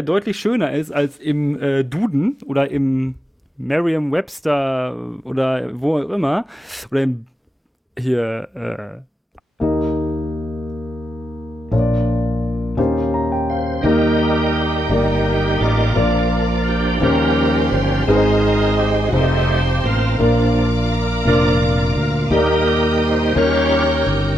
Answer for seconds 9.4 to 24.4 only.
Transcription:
9.60 11.69 D#2 soft
9.60 10.64 D#3 soft
9.60 11.68 A#3 soft
9.60 11.69 D#4 soft
9.60 11.69 G4 soft
9.60 11.70 A#4 soft
9.60 11.70 D#5 soft
11.71 12.74 A#1 soft
11.71 12.74 A#2 soft
11.71 12.78 A#3 soft
11.71 12.78 D4 soft
11.71 12.76 F4 soft
11.71 12.79 A#4 soft
11.71 11.79 C#5 soft
11.79 12.82 D5 medium
12.77 13.80 D#2 medium
12.77 13.80 D#3 medium
12.77 13.84 C#4 medium
12.77 13.83 D#4 soft
12.77 13.84 F4 soft
12.77 13.84 G4 medium
12.77 13.85 C5 medium
13.14 13.30 A#5 medium
13.32 13.48 G5 medium
13.50 13.86 C5 medium
13.50 13.83 F5 soft
13.81 14.86 D#2 medium
13.81 15.90 G3 soft
13.81 14.89 A#3 soft
13.81 14.84 A#3 medium
13.81 14.89 D#4 soft
13.81 15.93 D#4 soft
13.81 14.84 D#4 medium
13.81 14.53 G4 soft
13.81 14.57 A#4 medium
13.81 16.98 A#4 medium
13.81 15.93 G5 soft
13.81 16.98 A#5 medium
13.85 14.87 D#3 soft
13.85 14.84 G4 soft
13.85 14.84 A#4 soft
13.85 14.85 D#5 medium
14.54 14.90 G4 medium
14.89 15.56 G1 medium
14.89 15.59 A#3 soft
14.89 15.89 A#3 soft
14.89 15.89 D#4 soft
14.89 15.92 D#4 soft
14.89 15.63 G4 medium
14.89 15.90 G4 soft
14.89 15.90 A#4 soft
14.89 15.90 D5 medium
15.60 15.93 A1 medium
15.60 15.94 A#3 soft
15.60 16.70 F4 medium
15.60 16.63 D5 soft
15.94 16.98 A#1 medium
15.94 16.98 A#2 medium
15.94 16.97 F3 soft
15.94 16.95 A#3 medium
15.94 16.97 A#3 soft
15.94 16.95 D4 medium
15.94 16.98 D4 medium
15.94 16.95 F4 medium
15.94 16.95 A#4 medium
15.94 17.00 D5 soft
15.94 16.96 D5 medium
15.94 18.05 F5 soft
16.67 17.01 G4 medium
17.00 17.68 D#2 medium
17.00 18.04 D#3 medium
17.00 18.03 F3 soft
17.00 18.04 G3 soft
17.00 18.04 A#3 soft
17.00 18.00 C#4 medium
17.00 18.06 C#4 medium
17.00 18.04 C#4 soft
17.00 18.01 D#4 medium
17.00 18.01 F4 soft
17.00 18.04 G4 medium
17.00 18.01 G4 soft
17.00 17.68 A#4 medium
17.00 18.02 C5 medium
17.00 18.06 G5 medium
17.00 19.11 C6 medium
17.67 17.73 B4 medium
17.72 18.04 G1 medium
17.72 17.88 C5 medium
18.07 19.09 G#1 medium
18.07 19.10 G#2 soft
18.07 19.09 G#3 soft
18.07 19.07 G#3 medium
18.07 19.09 C4 soft
18.07 19.07 C4 medium
18.07 19.10 D#4 soft
18.07 19.07 D#4 medium
18.07 19.07 G#4 medium
18.07 18.75 A#4 medium
18.07 18.15 B4 medium
18.07 19.12 C5 medium
18.07 20.17 D#5 medium
18.07 19.12 G#5 medium
18.15 19.11 C5 medium
18.79 19.07 G4 medium
19.08 20.12 C4 soft
19.08 19.14 F#4 medium
19.12 19.79 F1 medium
19.12 19.60 G3 soft
19.12 19.61 A3 soft
19.12 20.16 C4 medium
19.12 20.12 D#4 soft
19.12 19.61 D#4 medium
19.12 20.12 F4 soft
19.12 19.87 G4 medium
19.12 19.20 G#4 soft
19.12 20.13 C5 medium
19.12 22.27 F5 soft
19.12 20.18 A5 medium
19.12 20.18 C6 medium
19.19 20.16 A4 soft
19.84 20.16 A1 medium
19.84 20.21 A#3 medium
19.84 20.93 F4 medium
20.19 21.21 A#1 medium
20.19 21.21 A#2 soft
20.19 20.67 F3 soft
20.19 21.18 A#3 medium
20.19 20.68 A#3 soft
20.19 21.18 D4 medium
20.19 21.18 F4 medium
20.19 21.19 A#4 medium
20.19 22.28 D5 medium
20.19 21.19 D5 medium
20.19 22.29 A#5 medium
20.19 22.29 D6 medium
20.23 20.68 D4 soft
20.92 21.26 A#4 medium
21.25 21.92 F1 medium
21.25 21.57 F3 soft
21.25 22.24 A#3 soft
21.25 21.58 A#3 soft
21.25 22.25 D4 soft
21.25 21.58 D4 soft
21.25 22.25 F4 soft
21.25 22.28 F4 medium
21.25 22.25 A#4 soft
21.25 21.96 A#4 medium
21.25 22.25 D5 medium
21.25 21.93 D5 medium
21.95 22.28 D2 medium
21.95 22.12 A#4 medium
22.29 23.32 D#2 medium
22.29 23.33 D#3 soft
22.29 23.33 G3 soft
22.29 23.30 A#3 medium
22.29 23.33 A#3 soft
22.29 23.30 D#4 soft
22.29 23.33 D#4 medium
22.29 23.30 G4 soft
22.29 23.33 G4 medium
22.29 23.04 A#4 medium
22.29 23.31 A#4 medium
22.29 22.38 D5 medium
22.29 23.35 D#5 medium
22.29 23.35 G5 soft
22.29 24.38 A#5 medium
22.29 23.35 D#6 medium
22.39 23.34 D#5 medium
23.03 23.39 C5 medium
23.35 24.03 D#2 medium
23.35 24.38 D#3 medium
23.35 23.83 G3 soft
23.35 24.35 C#4 medium
23.35 23.84 C#4 soft
23.35 24.35 D#4 soft
23.35 23.84 F4 soft
23.35 24.36 G4 soft
23.35 24.38 G4 medium
23.35 24.36 A#4 soft
23.35 24.08 A#4 medium
23.35 24.36 C#5 medium
23.35 24.10 C#5 medium
23.35 24.38 D#5 medium
23.35 24.38 G5 medium
23.35 24.38 C#6 medium
24.06 24.38 G1 medium
24.06 24.38 A#4 medium

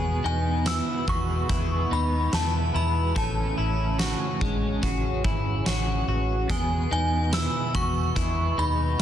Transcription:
0.00 0.19 E2 loud
0.00 1.07 E2 medium
0.00 1.08 B2 medium
0.00 3.13 B2 medium
0.00 1.11 E3 medium
0.00 1.09 G#3 medium
0.00 1.07 B3 medium
0.00 3.12 B3 medium
0.00 0.24 G#4 medium
0.00 1.07 G#4 medium
0.00 0.25 G#5 medium
0.24 0.79 E2 loud
0.24 0.66 D#4 medium
0.24 0.68 G#5 medium
0.66 1.07 E4 medium
0.66 1.10 E6 loud
0.66 snare loud
0.66 closed hi-hat medium
0.66 tambourine medium
1.07 1.44 E2 loud
1.07 1.51 D#3 soft
1.07 1.49 G#3 soft
1.07 1.50 B3 soft
1.07 1.49 F#4 medium
1.07 1.49 G#4 soft
1.07 1.94 C#6 loud
1.07 kick loud
1.49 1.86 E2 loud
1.49 2.33 G#3 medium
1.49 2.33 B3 medium
1.49 1.91 E4 medium
1.49 3.18 G#4 medium
1.49 kick loud
1.49 closed hi-hat medium
1.91 2.28 D#2 medium
1.91 2.33 D#4 medium
1.91 2.31 B5 medium
2.33 2.69 E2 loud
2.33 3.18 G#3 medium
2.33 2.73 E4 medium
2.33 2.76 A5 medium
2.33 snare loud
2.33 closed hi-hat medium
2.33 tambourine medium
2.75 3.11 E2 loud
2.75 3.15 E4 medium
2.75 3.14 B5 medium
3.15 3.53 A1 loud
3.15 4.41 A2 medium
3.15 6.46 C#3 medium
3.15 4.81 E3 medium
3.15 6.46 C#4 medium
3.15 4.41 C#4 medium
3.15 3.57 A4 medium
3.15 4.79 A5 medium
3.15 kick loud
3.15 closed hi-hat medium
3.58 4.13 A1 loud
3.58 3.99 E4 medium
3.99 4.41 F#4 medium
3.99 snare loud
3.99 closed hi-hat medium
3.99 tambourine medium
4.41 4.78 A1 loud
4.41 4.83 G#3 medium
4.41 4.82 G#3 soft
4.41 4.83 C#4 medium
4.41 kick loud
4.82 5.19 A1 medium
4.82 5.64 E3 medium
4.82 5.66 G#3 medium
4.82 5.66 C#4 medium
4.82 5.24 F#4 medium
4.82 5.68 G#4 medium
4.82 kick medium
4.82 closed hi-hat medium
5.24 5.61 G#1 medium
5.24 5.66 E4 medium
5.24 kick loud
5.65 6.03 A1 loud
5.65 9.02 E3 medium
5.65 6.51 G#3 medium
5.65 6.50 C#4 medium
5.65 6.07 F#4 medium
5.65 6.54 G#4 medium
5.65 snare loud
5.65 closed hi-hat medium
5.65 tambourine medium
6.08 6.44 A1 loud
6.08 6.49 F#4 medium
6.48 8.15 E2 medium
6.48 6.86 E2 medium
6.48 9.02 B2 medium
6.48 8.16 B2 medium
6.48 8.16 G#3 medium
6.48 9.02 B3 medium
6.48 6.91 G#4 medium
6.48 6.91 G#5 medium
6.48 kick loud
6.48 closed hi-hat medium
6.53 8.17 B3 medium
6.53 8.19 G#4 medium
6.91 7.46 E2 loud
6.91 7.33 D#4 medium
6.91 7.35 G#5 medium
7.33 7.74 E4 medium
7.33 7.76 E6 medium
7.33 snare loud
7.33 closed hi-hat medium
7.33 tambourine medium
7.75 8.11 E2 loud
7.75 8.16 F#4 medium
7.75 8.61 C#6 loud
7.75 kick medium
8.16 8.53 E2 loud
8.16 8.99 G#3 medium
8.16 9.00 B3 medium
8.16 8.58 E4 medium
8.16 9.02 G#4 medium
8.16 kick medium
8.16 closed hi-hat medium
8.58 8.94 D#2 medium
8.58 8.99 D#4 medium
8.58 9.01 B5 medium

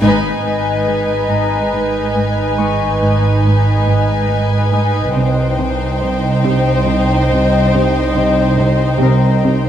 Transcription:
0.00 5.12 G#1 soft
0.00 5.12 G#2 soft
0.00 0.28 G#2 medium
0.00 5.12 D#4 soft
0.00 2.62 B4 soft
0.00 5.12 B4 medium
0.00 5.12 B4 soft
0.00 5.12 D#5 medium
0.00 5.12 G#5 soft
0.00 5.12 G#5 medium
0.46 0.71 G#2 soft
0.88 1.13 G#2 soft
1.29 1.56 G#2 soft
1.29 5.19 A#5 soft
1.73 1.99 G#2 soft
2.16 2.41 G#2 soft
2.58 2.84 G#2 soft
2.58 5.19 C#6 soft
3.02 3.27 G#2 soft
3.44 3.70 G#2 soft
3.87 4.13 G#2 soft
4.30 4.56 G#2 soft
4.73 4.99 G#2 soft
4.73 8.63 D#6 soft
5.15 9.68 C2 soft
5.15 5.42 C3 soft
5.15 9.68 D#4 soft
5.15 9.68 C5 soft
5.15 9.68 D#5 medium
5.15 9.68 G5 soft
5.15 9.68 G5 medium
5.59 5.85 C3 soft
6.02 6.27 C3 soft
6.45 6.70 C3 soft
6.88 7.13 C3 soft
7.30 7.56 C3 soft
7.74 7.99 C3 medium
8.16 8.42 C3 soft
8.59 8.84 C3 soft
9.01 9.27 C3 medium
9.01 9.68 A#4 soft
9.44 9.68 C3 soft

